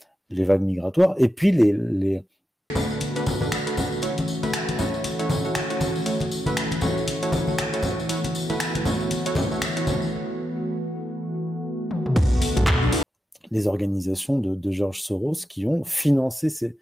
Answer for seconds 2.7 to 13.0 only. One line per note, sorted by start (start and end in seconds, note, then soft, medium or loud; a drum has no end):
2.70 3.99 D3 medium
2.70 12.12 A3 medium
2.70 3.99 B3 medium
2.70 12.12 F#4 medium
2.75 3.12 A3 medium
2.75 3.12 D4 medium
2.75 3.12 F#4 medium
2.75 3.12 B4 medium
2.75 tambourine medium
2.75 low conga loud
2.91 tambourine soft
3.00 closed hi-hat medium
3.00 tambourine soft
3.00 muted conga soft
3.15 3.38 A3 medium
3.15 3.38 D4 medium
3.15 3.38 F#4 medium
3.15 3.38 B4 medium
3.15 closed hi-hat soft
3.15 tambourine soft
3.26 tambourine medium
3.26 muted conga soft
3.26 high conga loud
3.26 low conga loud
3.41 3.63 A3 medium
3.41 3.63 D4 medium
3.41 3.63 F#4 medium
3.41 3.63 B4 medium
3.41 tambourine soft
3.41 high conga medium
3.41 low conga medium
3.52 finger snap loud
3.52 closed hi-hat medium
3.52 tambourine medium
3.52 muted conga soft
3.67 4.00 A3 medium
3.67 4.00 D4 medium
3.67 4.00 F#4 medium
3.67 4.00 B4 medium
3.67 closed hi-hat soft
3.67 tambourine soft
3.77 tambourine medium
3.77 muted conga soft
3.77 low conga medium
3.92 tambourine soft
4.02 12.12 E3 medium
4.02 4.14 A3 medium
4.02 8.05 C#4 medium
4.02 4.14 E4 medium
4.02 4.14 F#4 medium
4.02 4.14 C#5 medium
4.02 closed hi-hat medium
4.02 tambourine soft
4.18 closed hi-hat soft
4.18 tambourine soft
4.18 muted conga medium
4.28 tambourine medium
4.43 4.76 A3 medium
4.43 4.76 E4 medium
4.43 4.76 F#4 medium
4.43 4.76 B4 medium
4.43 closed hi-hat soft
4.43 tambourine soft
4.43 muted conga soft
4.53 finger snap loud
4.53 closed hi-hat medium
4.53 tambourine medium
4.68 closed hi-hat soft
4.68 tambourine soft
4.68 muted conga soft
4.79 5.16 A3 medium
4.79 5.16 E4 medium
4.79 5.16 F#4 medium
4.79 5.16 C#5 medium
4.79 tambourine medium
4.79 low conga medium
4.94 tambourine soft
5.04 closed hi-hat medium
5.04 tambourine medium
5.04 muted conga soft
5.19 5.41 A3 medium
5.19 5.41 E4 medium
5.19 5.41 F#4 medium
5.19 5.41 C#5 medium
5.19 closed hi-hat soft
5.19 tambourine soft
5.30 tambourine medium
5.30 muted conga soft
5.30 high conga loud
5.30 low conga medium
5.45 5.67 A3 medium
5.45 5.67 E4 medium
5.45 5.67 F#4 medium
5.45 5.67 C#5 medium
5.45 tambourine soft
5.55 finger snap loud
5.55 closed hi-hat medium
5.55 tambourine soft
5.55 muted conga soft
5.70 6.03 A3 medium
5.70 6.03 E4 medium
5.70 6.03 F#4 medium
5.70 6.03 C#5 medium
5.70 closed hi-hat soft
5.70 tambourine soft
5.81 tambourine medium
5.81 muted conga soft
5.81 high conga medium
5.81 low conga medium
5.96 tambourine soft
6.06 6.17 A3 medium
6.06 6.17 E4 medium
6.06 6.17 F#4 medium
6.06 6.17 C#5 medium
6.06 closed hi-hat medium
6.06 tambourine soft
6.21 closed hi-hat soft
6.21 tambourine soft
6.21 muted conga soft
6.31 tambourine medium
6.46 6.80 A3 medium
6.46 6.80 E4 medium
6.46 6.80 F#4 medium
6.46 6.80 B4 medium
6.46 closed hi-hat soft
6.46 tambourine soft
6.46 muted conga soft
6.46 high conga medium
6.57 finger snap medium
6.57 closed hi-hat medium
6.57 tambourine soft
6.71 closed hi-hat soft
6.71 tambourine soft
6.71 muted conga soft
6.81 7.19 A3 medium
6.81 7.19 E4 medium
6.81 7.19 F#4 medium
6.81 7.19 C#5 medium
6.81 tambourine medium
6.81 low conga medium
6.98 tambourine soft
7.08 closed hi-hat medium
7.08 tambourine soft
7.08 muted conga soft
7.23 7.44 A3 medium
7.23 7.44 E4 medium
7.23 7.44 F#4 medium
7.23 7.44 C#5 medium
7.23 closed hi-hat soft
7.23 tambourine soft
7.32 tambourine medium
7.32 muted conga soft
7.32 high conga loud
7.32 low conga loud
7.47 7.70 A3 medium
7.47 7.70 E4 medium
7.47 7.70 F#4 medium
7.47 7.70 C#5 medium
7.47 tambourine soft
7.47 high conga medium
7.58 finger snap medium
7.58 closed hi-hat medium
7.58 tambourine medium
7.58 muted conga soft
7.73 8.07 A3 medium
7.73 8.07 E4 medium
7.73 8.07 F#4 medium
7.73 8.07 C#5 medium
7.73 closed hi-hat soft
7.73 tambourine soft
7.83 tambourine medium
7.83 muted conga soft
7.83 low conga medium
7.99 tambourine soft
8.09 8.20 A3 medium
8.09 12.12 B3 medium
8.09 8.20 E4 medium
8.09 8.20 F#4 medium
8.09 8.20 C#5 medium
8.09 closed hi-hat medium
8.09 tambourine medium
8.24 closed hi-hat soft
8.24 tambourine soft
8.24 muted conga soft
8.35 tambourine medium
8.50 8.83 A3 medium
8.50 8.83 E4 medium
8.50 8.83 F#4 medium
8.50 8.83 B4 loud
8.50 closed hi-hat soft
8.50 tambourine soft
8.50 muted conga soft
8.60 finger snap medium
8.60 closed hi-hat medium
8.60 tambourine soft
8.75 closed hi-hat soft
8.75 tambourine soft
8.75 muted conga soft
8.85 9.22 A3 medium
8.85 9.22 E4 medium
8.85 9.22 F#4 medium
8.85 9.22 C#5 medium
8.85 tambourine medium
8.85 low conga medium
9.00 tambourine soft
9.11 closed hi-hat medium
9.11 tambourine medium
9.11 muted conga soft
9.26 9.48 A3 medium
9.26 9.48 E4 medium
9.26 9.48 F#4 medium
9.26 9.48 C#5 loud
9.26 closed hi-hat soft
9.26 tambourine soft
9.35 tambourine medium
9.35 muted conga soft
9.35 high conga loud
9.35 low conga loud
9.51 9.73 A3 medium
9.51 9.73 E4 medium
9.51 9.73 F#4 medium
9.51 9.73 C#5 medium
9.51 tambourine soft
9.62 finger snap medium
9.62 closed hi-hat medium
9.62 tambourine medium
9.62 muted conga soft
9.76 10.10 A3 medium
9.76 10.10 E4 medium
9.76 10.10 F#4 medium
9.76 10.10 C#5 medium
9.76 closed hi-hat soft
9.76 tambourine soft
9.87 tambourine medium
9.87 muted conga soft
9.87 high conga loud
9.87 low conga loud
10.02 tambourine soft
11.91 high tom medium
12.06 mid tom medium
12.16 12.28 B1 loud
12.16 13.03 D3 medium
12.16 12.27 A3 medium
12.16 13.03 A3 medium
12.16 12.30 B3 medium
12.16 13.03 B3 medium
12.16 12.27 D4 medium
12.16 12.27 F#4 medium
12.16 13.03 F#4 medium
12.16 12.27 B4 medium
12.16 kick loud
12.16 closed hi-hat soft
12.16 mid tom medium
12.16 tambourine soft
12.16 crash loud
12.30 tambourine soft
12.41 12.55 B3 medium
12.41 open hi-hat medium
12.41 tambourine medium
12.56 12.89 B1 medium
12.56 12.90 A3 medium
12.56 12.90 D4 medium
12.56 12.62 F#4 medium
12.56 12.90 F#4 medium
12.56 12.90 A4 loud
12.56 closed hi-hat medium
12.56 mid tom medium
12.56 tambourine soft
12.67 finger snap loud
12.67 kick loud
12.67 clap loud
12.67 closed hi-hat soft
12.67 tambourine medium
12.82 12.91 D4 medium
12.82 tambourine soft
12.92 13.03 A3 medium
12.92 13.03 D4 medium
12.92 13.03 E4 medium
12.92 13.03 F#4 medium
12.92 13.03 B4 medium
12.92 open hi-hat medium
12.92 tambourine loud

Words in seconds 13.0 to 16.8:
les organisations de, George Soros qui ont financé